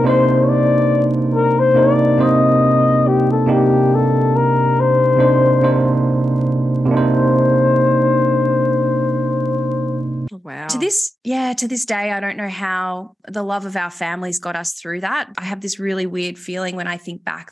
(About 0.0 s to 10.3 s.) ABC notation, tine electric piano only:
X:1
M:4/4
L:1/8
Q:"Swing 16ths" 1/4=70
K:Cm
V:1 name="Tine electric piano"
[C,B,DEc]3 z [C,B,DEB] [C,B,CEc]2 z | [C,B,DEG]3 z [C,B,DEc] [C,B,DEc]2 z | [C,B,DEc]8 |]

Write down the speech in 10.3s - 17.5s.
Oh, wow. To this, yeah, to this day, I don't know how the love of our families got us through that. I have this really weird feeling when I think back.